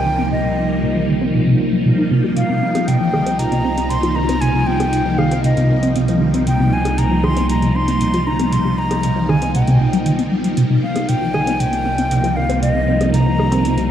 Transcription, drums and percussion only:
2.37 closed hi-hat medium
2.75 closed hi-hat soft
2.75 low bongo medium
2.88 closed hi-hat medium
3.14 low bongo medium
3.27 closed hi-hat medium
3.39 closed hi-hat medium
3.52 closed hi-hat soft
3.78 closed hi-hat medium
3.90 closed hi-hat medium
4.03 closed hi-hat soft
4.29 closed hi-hat medium
4.42 closed hi-hat medium
4.80 closed hi-hat medium
4.80 low bongo medium
4.93 closed hi-hat medium
5.19 low bongo medium
5.31 closed hi-hat medium
5.44 closed hi-hat medium
5.57 closed hi-hat soft
5.83 closed hi-hat medium
5.96 closed hi-hat medium
6.08 closed hi-hat soft
6.34 closed hi-hat medium
6.47 closed hi-hat medium
6.85 closed hi-hat medium
6.85 low bongo medium
6.98 closed hi-hat medium
7.24 low bongo medium
7.37 closed hi-hat medium
7.49 closed hi-hat medium
7.62 closed hi-hat soft
7.88 closed hi-hat medium
8.01 closed hi-hat medium
8.14 closed hi-hat soft
8.39 closed hi-hat medium
8.52 closed hi-hat medium
8.91 closed hi-hat medium
8.91 low bongo medium
9.03 closed hi-hat medium
9.29 low bongo medium
9.42 closed hi-hat medium
9.55 closed hi-hat medium
9.67 closed hi-hat soft
9.93 closed hi-hat medium
10.06 closed hi-hat medium
10.19 closed hi-hat soft
10.44 closed hi-hat medium
10.57 closed hi-hat medium
10.96 closed hi-hat medium
10.96 low bongo medium
11.09 closed hi-hat medium
11.34 low bongo medium
11.47 closed hi-hat medium
11.60 closed hi-hat medium
11.73 closed hi-hat soft
11.98 closed hi-hat medium
12.11 closed hi-hat medium
12.24 closed hi-hat soft
12.50 closed hi-hat soft
12.63 closed hi-hat medium
13.01 closed hi-hat medium
13.01 low bongo medium
13.14 closed hi-hat medium
13.39 low bongo medium
13.52 closed hi-hat medium
13.65 closed hi-hat medium
13.78 closed hi-hat soft

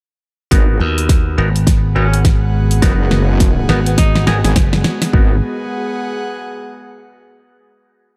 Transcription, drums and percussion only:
0.51 kick medium
0.51 snare soft
0.51 closed hi-hat medium
0.98 closed hi-hat medium
1.09 kick loud
1.09 snare medium
1.09 closed hi-hat medium
1.56 closed hi-hat medium
1.67 kick medium
1.67 snare medium
1.67 closed hi-hat medium
2.14 closed hi-hat medium
2.25 kick medium
2.25 snare medium
2.25 closed hi-hat medium
2.71 closed hi-hat medium
2.82 kick loud
2.82 snare medium
2.82 closed hi-hat medium
3.11 snare medium
3.40 kick loud
3.40 snare medium
3.40 closed hi-hat medium
3.69 snare medium
3.86 closed hi-hat medium
3.98 kick loud
3.98 snare loud
3.98 closed hi-hat medium
4.16 snare medium
4.27 snare loud
4.44 snare medium
4.44 closed hi-hat medium
4.56 kick loud
4.56 snare loud
4.56 closed hi-hat medium
4.73 snare medium
4.84 snare loud
5.02 snare loud
5.02 closed hi-hat medium
5.14 kick loud

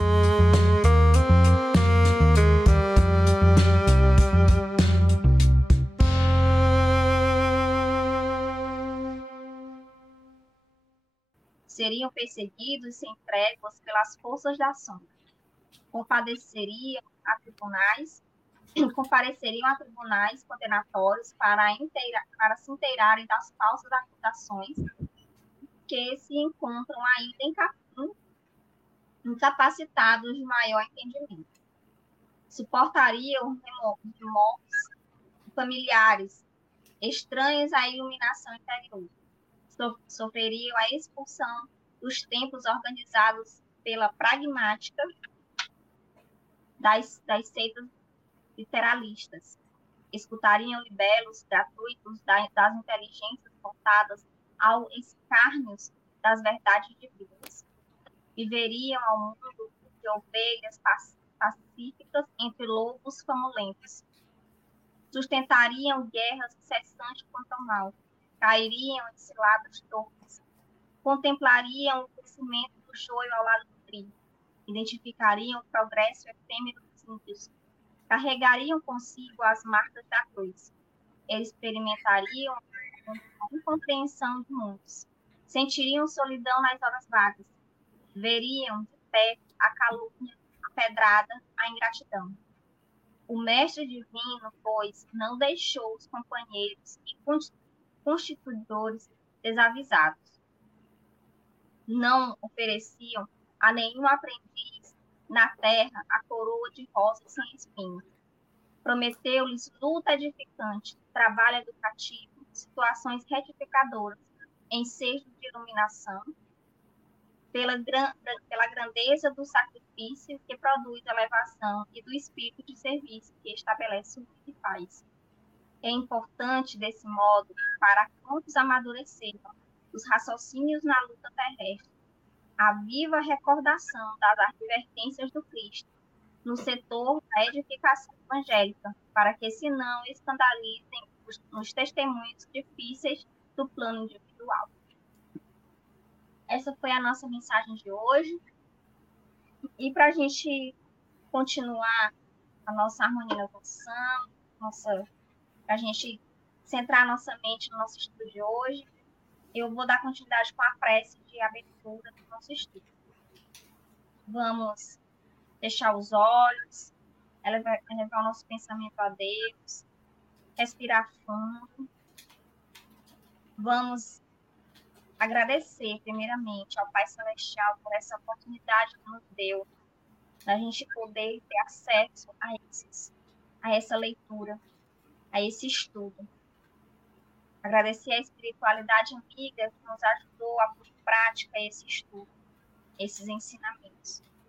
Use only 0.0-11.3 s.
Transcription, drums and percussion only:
0.23 closed hi-hat medium
0.53 snare loud
0.53 closed hi-hat medium
0.84 closed hi-hat medium
1.14 closed hi-hat medium
1.44 closed hi-hat medium
1.74 snare loud
1.74 closed hi-hat medium
2.05 snare soft
2.05 closed hi-hat medium
2.35 closed hi-hat medium
2.66 kick medium
2.66 closed hi-hat medium
2.96 kick loud
2.96 closed hi-hat medium
3.27 closed hi-hat medium
3.57 snare medium
3.57 closed hi-hat medium
3.87 closed hi-hat medium
4.18 kick loud
4.18 closed hi-hat medium
4.48 kick medium
4.48 closed hi-hat medium
4.79 snare loud
4.79 closed hi-hat medium
5.09 closed hi-hat medium
5.40 closed hi-hat medium
5.70 kick medium
5.70 closed hi-hat medium
6.00 kick medium
6.00 crash medium

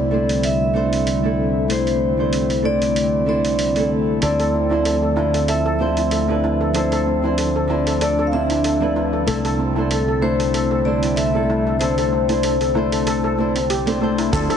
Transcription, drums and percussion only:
0.29 open hi-hat soft
0.43 open hi-hat medium
0.93 open hi-hat soft
1.07 open hi-hat medium
1.70 open hi-hat medium
1.87 open hi-hat soft
2.33 open hi-hat soft
2.50 open hi-hat soft
2.82 open hi-hat soft
2.96 open hi-hat medium
3.45 open hi-hat soft
3.59 open hi-hat medium
3.76 open hi-hat soft
4.22 open hi-hat medium
4.40 open hi-hat soft
4.85 open hi-hat medium
5.34 open hi-hat soft
5.48 open hi-hat medium
5.97 open hi-hat soft
6.11 open hi-hat medium
6.75 open hi-hat medium
6.92 open hi-hat soft
7.38 open hi-hat medium
7.87 open hi-hat soft
8.01 open hi-hat medium
8.50 open hi-hat soft
8.64 open hi-hat medium
9.28 open hi-hat medium
9.45 open hi-hat soft
9.91 open hi-hat medium
10.40 open hi-hat soft
10.54 open hi-hat medium
11.03 open hi-hat soft
11.17 open hi-hat medium
11.81 open hi-hat medium
11.98 open hi-hat soft
12.29 open hi-hat soft
12.43 open hi-hat medium
12.61 open hi-hat soft
12.92 open hi-hat soft
13.07 open hi-hat medium
13.56 open hi-hat soft
13.70 open hi-hat medium
13.87 open hi-hat soft
14.18 open hi-hat soft
14.33 kick loud
14.33 open hi-hat medium
14.33 shaker soft
14.50 open hi-hat soft

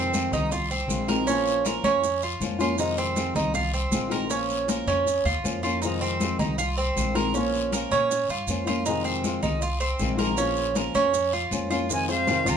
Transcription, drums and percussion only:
0.14 high conga medium
0.14 short guiro medium
0.14 maracas medium
0.33 high conga soft
0.33 low conga medium
0.33 short guiro medium
0.33 maracas soft
0.51 high conga soft
0.51 low conga medium
0.51 long guiro medium
0.51 maracas medium
0.71 high conga soft
0.71 maracas soft
0.89 high conga medium
0.89 short guiro medium
0.89 maracas medium
1.08 high conga medium
1.08 short guiro medium
1.08 maracas soft
1.27 high conga soft
1.27 long guiro medium
1.27 maracas medium
1.47 high conga soft
1.47 maracas soft
1.65 high conga medium
1.65 short guiro medium
1.65 maracas medium
1.84 short guiro medium
1.84 maracas soft
2.03 high conga soft
2.03 long guiro medium
2.03 maracas medium
2.22 high conga soft
2.22 maracas soft
2.41 high conga medium
2.41 short guiro medium
2.41 maracas medium
2.60 high conga medium
2.60 short guiro medium
2.60 maracas soft
2.78 high conga soft
2.78 long guiro medium
2.78 maracas medium
2.97 high conga soft
2.97 maracas soft
3.16 high conga loud
3.16 short guiro medium
3.16 maracas medium
3.36 high conga soft
3.36 low conga medium
3.36 short guiro medium
3.36 maracas soft
3.54 high conga soft
3.54 low conga medium
3.54 long guiro medium
3.54 maracas medium
3.73 high conga soft
3.73 maracas soft
3.91 high conga medium
3.91 short guiro medium
3.91 maracas medium
4.11 high conga medium
4.11 short guiro medium
4.11 maracas soft
4.30 high conga soft
4.30 long guiro medium
4.30 maracas medium
4.50 high conga soft
4.50 maracas soft
4.68 high conga medium
4.68 short guiro medium
4.68 maracas medium
4.88 high conga soft
4.88 short guiro medium
4.88 maracas soft
5.07 high conga soft
5.07 long guiro medium
5.07 maracas medium
5.25 high conga soft
5.25 maracas soft
5.45 high conga medium
5.45 short guiro medium
5.45 maracas medium
5.64 short guiro medium
5.64 maracas soft
5.82 long guiro medium
5.82 maracas medium
6.02 high conga soft
6.02 maracas soft
6.20 high conga medium
6.20 short guiro medium
6.20 maracas medium
6.39 high conga soft
6.39 low conga medium
6.39 short guiro medium
6.39 maracas soft
6.58 high conga soft
6.58 long guiro medium
6.58 maracas medium
6.77 high conga soft
6.77 maracas soft
6.96 high conga medium
6.96 short guiro medium
6.96 maracas medium
7.16 high conga medium
7.16 short guiro medium
7.16 maracas soft
7.35 long guiro medium
7.35 maracas medium
7.54 high conga soft
7.54 maracas soft
7.72 high conga medium
7.72 short guiro medium
7.72 maracas medium
7.91 high conga soft
7.91 short guiro medium
7.91 maracas soft
8.11 high conga soft
8.11 long guiro medium
8.11 maracas medium
8.29 high conga soft
8.29 maracas soft
8.48 high conga medium
8.48 short guiro medium
8.48 maracas medium
8.67 high conga medium
8.67 short guiro medium
8.67 maracas soft
8.86 long guiro medium
8.86 maracas medium
9.05 high conga soft
9.05 maracas soft
9.24 high conga loud
9.24 short guiro medium
9.24 maracas medium
9.43 high conga soft
9.43 low conga medium
9.43 short guiro medium
9.43 maracas soft
9.62 high conga soft
9.62 long guiro medium
9.62 maracas medium
9.80 high conga soft
9.80 maracas soft
9.99 high conga medium
9.99 short guiro medium
9.99 maracas medium
10.18 high conga medium
10.18 short guiro medium
10.18 maracas soft
10.37 long guiro medium
10.37 maracas medium
10.56 high conga soft
10.56 maracas soft
10.76 high conga loud
10.76 short guiro medium
10.76 maracas medium
10.94 short guiro medium
10.94 maracas soft
11.14 high conga soft
11.14 long guiro medium
11.14 maracas medium
11.33 high conga soft
11.33 maracas soft
11.51 high conga medium
11.51 short guiro medium
11.51 maracas medium
11.71 high conga medium
11.71 short guiro medium
11.71 maracas soft
11.89 long guiro medium
11.89 maracas medium
12.09 high conga soft
12.09 maracas soft
12.27 high conga loud
12.27 short guiro medium
12.27 maracas soft
12.46 high conga soft
12.46 low conga medium
12.46 short guiro medium
12.46 maracas medium

